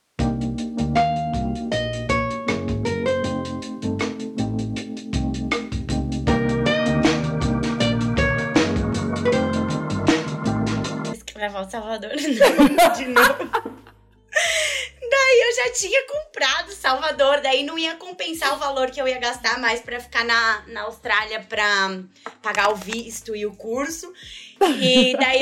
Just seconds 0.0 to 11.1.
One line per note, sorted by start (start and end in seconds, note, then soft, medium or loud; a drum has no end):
0.19 0.53 C2 medium
0.19 0.71 A#3 medium
0.19 0.72 D4 medium
0.19 0.72 D#4 medium
0.19 0.72 G4 loud
0.19 kick loud
0.19 closed hi-hat medium
0.41 closed hi-hat soft
0.58 closed hi-hat soft
0.77 0.94 D2 medium
0.77 1.28 A#3 medium
0.77 1.28 D4 medium
0.77 1.28 D#4 soft
0.77 1.29 G4 medium
0.77 closed hi-hat soft
0.95 1.29 D#2 medium
0.95 1.67 F5 medium
0.95 cross-stick medium
0.95 closed hi-hat medium
1.16 closed hi-hat soft
1.33 1.52 C2 medium
1.33 2.45 A#3 soft
1.33 2.47 D#4 soft
1.33 1.41 F#4 soft
1.33 kick medium
1.33 closed hi-hat soft
1.41 2.51 G4 medium
1.55 closed hi-hat soft
1.72 2.06 A#1 medium
1.72 2.09 D#5 medium
1.72 closed hi-hat medium
1.93 closed hi-hat soft
2.09 2.28 A#1 medium
2.09 2.85 C#5 medium
2.09 kick medium
2.09 closed hi-hat medium
2.30 closed hi-hat soft
2.46 2.69 F#1 medium
2.46 3.15 A#3 medium
2.46 3.16 C#4 medium
2.46 3.16 E4 medium
2.46 3.17 G#4 medium
2.46 cross-stick medium
2.46 closed hi-hat medium
2.68 2.84 G#1 medium
2.68 kick medium
2.68 closed hi-hat soft
2.85 3.19 F#1 medium
2.85 3.05 A#4 medium
2.85 closed hi-hat medium
3.06 5.29 C5 medium
3.06 closed hi-hat soft
3.22 3.57 F1 medium
3.22 3.75 A3 medium
3.22 3.76 C4 medium
3.22 3.76 D#4 medium
3.22 3.76 G4 medium
3.22 closed hi-hat medium
3.45 closed hi-hat soft
3.62 closed hi-hat soft
3.82 3.98 G1 medium
3.82 4.32 A3 medium
3.82 4.32 C4 medium
3.82 4.32 D#4 medium
3.82 4.33 A4 medium
3.82 closed hi-hat soft
3.99 cross-stick medium
3.99 closed hi-hat medium
4.20 closed hi-hat soft
4.37 4.72 A1 medium
4.37 5.06 A3 medium
4.37 5.06 C4 medium
4.37 5.07 D#4 medium
4.37 5.07 G4 medium
4.37 closed hi-hat soft
4.59 closed hi-hat soft
4.76 closed hi-hat medium
4.97 closed hi-hat soft
5.13 5.47 C2 medium
5.13 5.82 A3 medium
5.13 5.82 C4 medium
5.13 5.83 D#4 medium
5.13 5.83 G4 medium
5.13 kick medium
5.13 closed hi-hat medium
5.34 closed hi-hat soft
5.51 cross-stick loud
5.51 closed hi-hat medium
5.72 5.88 F1 medium
5.72 kick medium
5.72 closed hi-hat soft
5.89 6.23 C#2 medium
5.89 6.23 A3 medium
5.89 6.24 C4 medium
5.89 6.24 D#4 medium
5.89 6.25 G4 medium
5.89 kick medium
5.89 closed hi-hat medium
6.12 closed hi-hat soft
6.27 6.61 C2 loud
6.27 8.53 C3 medium
6.27 8.53 D#3 medium
6.27 8.52 A#3 medium
6.27 6.79 A#3 medium
6.27 6.80 D4 medium
6.27 6.80 D#4 medium
6.27 8.52 G4 medium
6.27 6.80 G4 loud
6.27 6.63 A#4 medium
6.27 kick loud
6.27 closed hi-hat medium
6.27 muted conga soft
6.49 closed hi-hat soft
6.65 7.15 D#5 loud
6.65 closed hi-hat medium
6.65 high conga medium
6.86 7.02 D2 medium
6.86 7.35 A#3 medium
6.86 7.36 C4 medium
6.86 7.36 D#4 medium
6.86 7.37 G4 medium
6.86 closed hi-hat medium
7.02 7.38 D#2 medium
7.02 finger snap medium
7.02 snare loud
7.02 closed hi-hat medium
7.02 muted conga soft
7.15 7.37 D5 loud
7.23 closed hi-hat soft
7.23 high conga medium
7.40 7.60 C2 medium
7.40 8.55 A#3 medium
7.40 8.55 D4 medium
7.40 8.55 D#4 medium
7.40 8.56 G4 medium
7.40 kick medium
7.40 closed hi-hat medium
7.40 muted conga soft
7.40 high conga soft
7.40 low conga medium
7.63 snare soft
7.63 closed hi-hat soft
7.79 8.13 A#1 medium
7.79 7.90 D5 loud
7.79 closed hi-hat medium
7.79 muted conga soft
8.01 closed hi-hat soft
8.16 8.36 A#1 medium
8.16 9.25 C#5 medium
8.16 kick loud
8.16 closed hi-hat medium
8.16 muted conga soft
8.16 high conga medium
8.38 closed hi-hat soft
8.54 8.77 F#1 loud
8.54 9.30 E3 medium
8.54 9.30 G#3 medium
8.54 8.62 G#3 medium
8.54 9.30 A#3 medium
8.54 9.24 C#4 medium
8.54 9.25 E4 medium
8.54 9.30 F#4 medium
8.54 9.25 G#4 medium
8.54 finger snap loud
8.54 snare loud
8.54 closed hi-hat medium
8.54 muted conga soft
8.54 high conga medium
8.62 9.27 A#3 medium
8.76 8.92 G#1 medium
8.76 kick loud
8.76 closed hi-hat soft
8.76 low conga medium
8.92 9.27 F#1 medium
8.92 closed hi-hat medium
8.92 low conga medium
9.16 closed hi-hat soft
9.25 9.31 B4 medium
9.31 9.65 F1 loud
9.31 11.13 D#3 medium
9.31 11.13 G3 medium
9.31 10.34 A3 loud
9.31 11.13 A3 medium
9.31 10.35 C4 medium
9.31 10.35 D#4 medium
9.31 11.13 F4 medium
9.31 10.35 G4 loud
9.31 11.13 C5 medium
9.31 closed hi-hat medium
9.53 closed hi-hat soft
9.69 closed hi-hat medium
9.69 muted conga soft
9.69 high conga medium
9.90 10.05 G1 medium
9.90 closed hi-hat soft
10.05 finger snap medium
10.05 snare loud
10.05 closed hi-hat medium
10.05 muted conga soft
10.26 closed hi-hat soft
10.26 high conga medium
10.44 10.79 A1 medium
10.44 11.13 A3 medium
10.44 11.13 C4 medium
10.44 11.13 D#4 medium
10.44 11.13 G4 medium
10.44 closed hi-hat medium
10.44 muted conga soft
10.44 high conga soft
10.44 low conga medium
10.66 snare soft
10.66 closed hi-hat soft
10.82 closed hi-hat medium
10.82 muted conga soft
11.05 closed hi-hat medium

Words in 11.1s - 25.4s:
esse carnaval de Salvador não, de novo. daí eu já tinha comprado Salvador, daí não ia compensar o valor que eu ia gastar mais para ficar na, na Austrália para pagar o visto e o curso. E daí